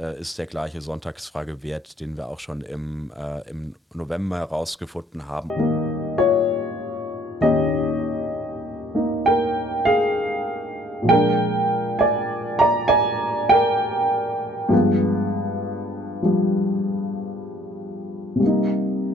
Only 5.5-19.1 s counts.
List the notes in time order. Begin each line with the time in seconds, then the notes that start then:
Already playing: D#2 D#3 G3 C#4 G4 D#5
5.56 D#3 A#3
6.18 F4 C#5
7.41 D#2 D#3 C#4 G4 D#5
8.95 A#3 D#4
9.26 A#4 G5
9.85 G#4 F5
11.02 A#2 F3
11.09 G#3 D4 A#4 G5
11.99 D5 G#5
12.59 D5 A#5
12.88 D5 G#5
13.49 A#4 G5
14.69 G2 F3 G#3
14.73 B3
16.22 F3 G3
18.36 C3
18.40 G3 A#3
18.46 D#4